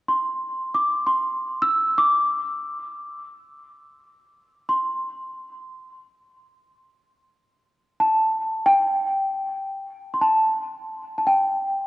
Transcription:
0.08 C6
0.74 D6
1.07 C6
1.62 E6
1.98 D6
4.69 C6
8.00 A5
8.66 G5
10.14 C6
10.21 A5
11.18 A5
11.27 G5

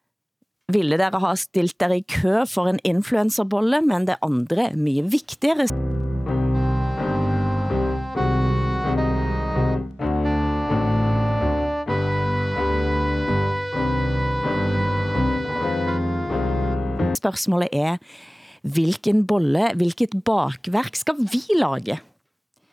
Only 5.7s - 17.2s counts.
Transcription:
Already playing: C2 C3 E3 B3 C4 G4
6.26 C2 C3 D#3 G3 C4 G4
6.54 C4
6.97 G1 G2 D#3 G3 C4
7.01 G4
7.70 C2 C3 D#3 G3 C4 G4
8.15 C2 C3 D#3 G#3 C4 F#4
8.84 C2 C3 D#3 G#3 C4
8.88 F#4
8.97 D#4
9.54 C2 C3 D#3 G#3 C4 F#4
10.00 D2 D3 A3 C4 F#4
10.24 D4
10.69 A1 A2 D3 A3 C4
10.73 F#4
11.41 D2 D3 A3 C4 F#4
11.86 G1 G2 D3 G3 B3 G4 B4
12.57 D2 D3 G3 B3 G4
13.27 G1 G2 D3 G3 B3 G4
13.72 C2 C3 D#3 C4 D4
13.77 G4
14.43 G1 G2 D#3 C4 D4 G4
15.14 C2 C3 D#3 C4 D4 G4
15.38 D#2
15.44 D2
15.49 D#2
15.55 E2
15.60 F2 D#3 F3 G#3 C4
15.64 F4
15.87 F4
16.30 C2 C3 D#3 G#3 C4 F4
16.99 F2 D#3 F3 G#3 C4 F4

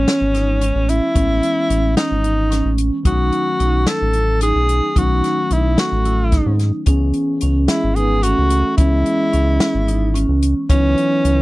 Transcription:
Already playing: E3 G#3 B3 C#4
0.08 snare, closed hi-hat
0.21 G#1
0.34 D#4, snare, closed hi-hat
0.61 C#4, closed hi-hat
0.75 A1
0.89 E4, closed hi-hat
1.14 A1 E3 G#3 B3 C#4, kick, closed hi-hat
1.43 closed hi-hat
1.69 A1 C#4, closed hi-hat
1.97 D#4, snare, closed hi-hat
2.11 G#1
2.24 D#4, closed hi-hat
2.51 C#4, snare, closed hi-hat
2.65 A1
2.78 closed hi-hat
3.03 B1 D#3 F#3 A3 D#4 F#4, kick, closed hi-hat
3.07 C#4
3.32 closed hi-hat
3.59 B1 D#4, closed hi-hat
3.87 A4, snare, closed hi-hat
4.02 A1
4.13 E4, closed hi-hat
4.41 D#4 G#4, closed hi-hat
4.55 B1
4.69 closed hi-hat
4.96 B1 D#3 F#3 A3 C#4 D#4 F#4, kick, closed hi-hat
5.24 snare, closed hi-hat
5.51 B1 D#4 E4, closed hi-hat
5.78 A3 F#4, snare, closed hi-hat
5.92 A1
6.05 E4, closed hi-hat
6.32 D#4, kick, snare, closed hi-hat
6.46 G#2
6.59 snare, closed hi-hat
6.86 C#2 E3 B3 C#4 G#4, kick, closed hi-hat
7.14 closed hi-hat
7.41 C#2 C#4, closed hi-hat
7.68 G#3 E4, snare, closed hi-hat
7.84 G#1
7.95 B3 D#4 G#4, closed hi-hat
8.22 A3 C#4 F#4, closed hi-hat
8.38 C#2
8.50 closed hi-hat
8.77 C#2 E3 G#3 B3 C#4 E4, kick, closed hi-hat
9.06 closed hi-hat
9.33 C#2 C#4, closed hi-hat
9.60 snare, closed hi-hat
9.75 G#1
9.88 D#4, closed hi-hat
10.14 C#4, closed hi-hat
10.29 C#2
10.43 closed hi-hat
10.69 C#2 E3 F#3 B3 C#4 D#4, kick, closed hi-hat
10.98 closed hi-hat
11.24 C#2 C#4, closed hi-hat

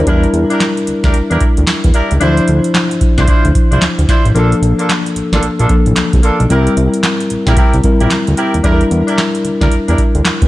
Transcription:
0.07 E2 G3 D4 E4 G4 A#4, kick, closed hi-hat
0.23 closed hi-hat
0.33 E2, closed hi-hat
0.50 D4 E4 G4 A#4, closed hi-hat
0.60 snare, clap, closed hi-hat
0.77 closed hi-hat
0.87 D2, closed hi-hat
1.04 D2 D4 E4 G4 A#4, kick, snare, closed hi-hat
1.14 E2, closed hi-hat
1.31 E2 D4 E4 G4 A#4, closed hi-hat
1.41 kick, closed hi-hat
1.57 D2, closed hi-hat
1.67 E2, snare, clap, closed hi-hat
1.84 E2, kick, closed hi-hat
1.94 D4 E4 G4 A#4, closed hi-hat
2.11 C#2, closed hi-hat
2.21 D2 E3 D4 E4 F4 C5, closed hi-hat
2.27 F3
2.37 closed hi-hat
2.48 D2, closed hi-hat
2.64 closed hi-hat
2.75 snare, clap, closed hi-hat
2.91 closed hi-hat
3.01 C2, kick, closed hi-hat
3.18 C2 D4 E4 F4 C5, kick, snare, closed hi-hat
3.28 D2 D4 E4 F4 C5, kick, closed hi-hat
3.45 D2, closed hi-hat
3.55 kick, closed hi-hat
3.72 C2 D4 E4 F4 C5, closed hi-hat
3.82 D2, snare, clap, closed hi-hat
3.99 D2, closed hi-hat
4.08 D4 E4 F4 C5, kick, snare, closed hi-hat
4.25 A1, closed hi-hat
4.34 A#1 F3 A#3 D4 F4 A4, closed hi-hat
4.52 closed hi-hat
4.62 A#1, closed hi-hat
4.79 A#3 D4 F4 A4, closed hi-hat
4.90 snare, clap, closed hi-hat
5.06 closed hi-hat
5.16 A1, closed hi-hat
5.32 A1 A#3 D4 F4 A4, snare, closed hi-hat
5.43 A#1, closed hi-hat
5.59 A#1 A#3 D4 F4 A4, closed hi-hat
5.69 F3 A#3 D4 A4, kick, closed hi-hat
5.86 A1, closed hi-hat
5.96 C2, snare, clap, closed hi-hat
6.13 C2, kick, closed hi-hat
6.23 A#3 D4 F4 A4, closed hi-hat
6.40 B1, closed hi-hat
6.50 C2 G3 C4 E4 G4 A#4, closed hi-hat
6.67 closed hi-hat
6.77 C2, closed hi-hat
6.94 closed hi-hat
7.03 snare, clap, closed hi-hat
7.20 closed hi-hat
7.30 A#1, closed hi-hat
7.47 A#1 C4 E4 G4 A#4, kick, snare, closed hi-hat
7.57 C2 C4 E4 G4 A#4, kick, closed hi-hat
7.73 C2, closed hi-hat
7.84 G3 C4 E4 A#4, kick, closed hi-hat
8.00 A#1 C4 E4 G4 A#4, closed hi-hat
8.10 D2, snare, clap, closed hi-hat
8.27 D2, closed hi-hat
8.37 C4 E4 G4 A#4, closed hi-hat
8.54 D#2, closed hi-hat
8.64 E2 G3 D4 E4 G4 A4 A#4, kick, closed hi-hat
8.73 A#4
8.81 closed hi-hat
8.91 E2, closed hi-hat
9.08 D4 E4 G4 A#4, closed hi-hat
9.18 snare, clap, closed hi-hat
9.35 closed hi-hat
9.45 D2, closed hi-hat
9.61 D2 D4 E4 G4 A#4, kick, snare, closed hi-hat
9.72 E2, closed hi-hat
9.88 E2 D4 E4 G4 A#4, closed hi-hat
9.98 kick, closed hi-hat
10.15 D2, closed hi-hat
10.25 E2, snare, clap, closed hi-hat
10.42 E2, kick, closed hi-hat

